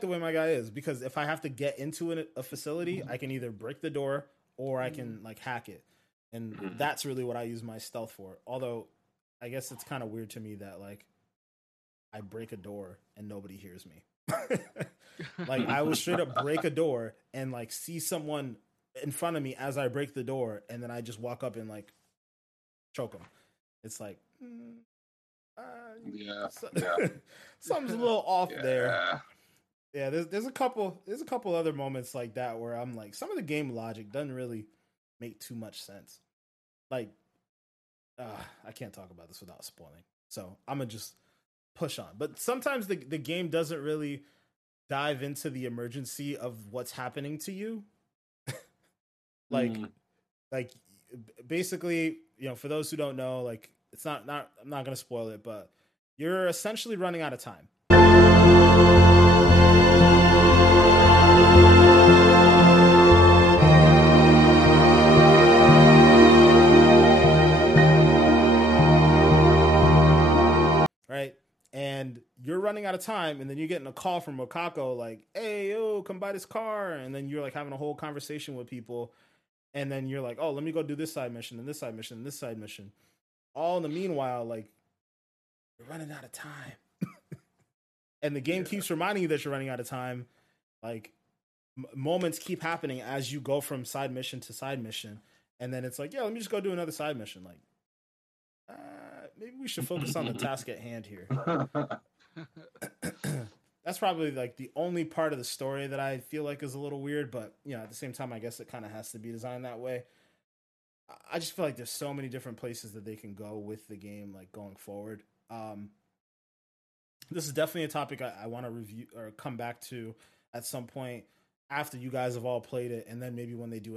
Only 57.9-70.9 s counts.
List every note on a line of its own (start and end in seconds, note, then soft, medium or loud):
57.90 59.47 F1 medium
57.90 59.46 F2 medium
57.90 59.48 F2 medium
57.90 59.44 A3 medium
57.90 59.44 F4 medium
57.90 59.47 F4 medium
57.90 59.47 A4 medium
57.90 59.44 C5 medium
57.90 59.47 C5 medium
57.90 59.44 A5 medium
57.90 60.99 A5 soft
57.90 63.06 C6 soft
57.90 61.41 F#6 soft
57.90 60.99 A6 medium
57.94 58.25 F3 medium
58.46 58.76 F3 medium
58.97 59.28 F2 medium
59.47 63.58 F1 medium
59.47 63.58 F2 medium
59.47 59.80 F2 medium
59.47 63.59 F2 medium
59.47 63.45 A3 medium
59.47 63.58 F4 medium
59.47 63.45 F4 medium
59.47 63.58 F4 medium
59.47 63.58 A4 medium
59.47 63.58 C5 medium
59.47 63.58 A5 medium
60.01 60.31 F3 medium
60.52 60.83 F2 medium
61.04 61.35 F2 soft
61.41 63.07 F6 soft
61.55 61.86 F2 medium
62.08 62.38 F3 medium
62.60 62.90 F3 medium
63.11 63.42 F2 medium
63.61 67.74 D#2 medium
63.61 67.72 D#2 medium
63.61 63.93 D#3 medium
63.61 67.72 G3 medium
63.61 67.72 F4 medium
63.61 67.74 G4 medium
63.61 67.74 A#4 medium
63.61 67.72 D#5 medium
63.61 67.72 F5 medium
63.61 67.72 G5 medium
64.14 64.45 D#4 soft
64.66 64.97 D#3 medium
65.17 65.48 D#3 soft
65.69 66.00 D#3 medium
66.21 66.52 D#4 soft
66.72 67.03 D#4 medium
67.24 67.55 D#3 soft
67.75 70.86 D#2 medium
67.75 70.86 D#2 soft
67.75 68.07 D#3 medium
67.75 70.86 G3 soft
67.75 70.86 F4 soft
67.75 70.86 G4 soft
67.75 70.86 A#4 soft
67.75 70.86 D#5 soft
67.75 70.86 F5 soft
67.75 70.86 G5 soft
67.75 70.83 A#6 soft
68.28 68.59 D#4 soft
68.79 69.10 D#3 medium
69.31 69.62 D#3 soft
69.83 70.14 D#3 medium
70.35 70.66 D#4 soft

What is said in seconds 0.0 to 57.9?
the way my guy is because if I have to get into an, a facility, I can either break the door or I can like hack it, and Mhm. that's really what I use my stealth for. Although I guess it's kind of weird to me that like I break a door and nobody hears me. like I will straight up break a door and like see someone in front of me as I break the door, and then I just walk up and like choke them. It's like, mm, uh, Yeah. so- Yeah. something's a little off there. Yeah. Yeah, there's there's a couple there's a couple other moments like that where I'm like, some of the game logic doesn't really make too much sense. Like, uh, I can't talk about this without spoiling, so I'm gonna just push on. But sometimes the the game doesn't really dive into the emergency of what's happening to you. like, Mm. like basically, you know, for those who don't know, like it's not not I'm not gonna spoil it, but you're essentially running out of time,